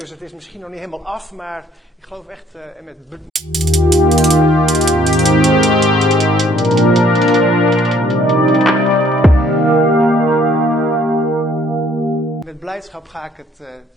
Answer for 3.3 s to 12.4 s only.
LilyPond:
<<
  \new Staff \with { instrumentName = "Analog synth pad" } { \time 4/4 \key ees \major \tempo 4 = 158 <ees, ees f' g'>1 | <aes, ees c' g'>1 | <bes, f d' bes'>1 | <c g ees' d''>2.~ <c g ees' d''>8 <ees bes g' f''>8~ |
<ees bes g' f''>1~ | <ees bes g' f''>1 | }
  \new DrumStaff \with { instrumentName = "Drums" } \drummode { \time 4/4 \tuplet 3/2 { hh16 r16 r16 hh16 hh16 hh16 } hh8 hh8 \tuplet 3/2 { hh16 hh16 hh16 hh16 r16 r16 r16 r16 r16 hh16 hh16 hh16 } | \tuplet 3/2 { hh16 r16 r16 hh16 hh16 hh16 } hh8 hh8 hh8 hh8 hh16 hh16 hh8 | \tuplet 3/2 { hh16 r16 r16 hh16 hh16 hh16 } hh8 hh8 \tuplet 3/2 { hh16 hh16 hh16 hh16 r16 r16 r16 r16 r16 hh16 hh16 hh16 } | hh8 hh8 \tuplet 3/2 { hh16 r16 r16 hh16 hh16 hh16 } <hc hh>32 hh32 hh32 hh32 hh32 hh32 hh32 hh32 \tuplet 3/2 { hh16 hh16 hh16 <cymc bd>16 r16 r16 } |
r4 r4 r4 r4 | r4 r4 r4 r4 | }
>>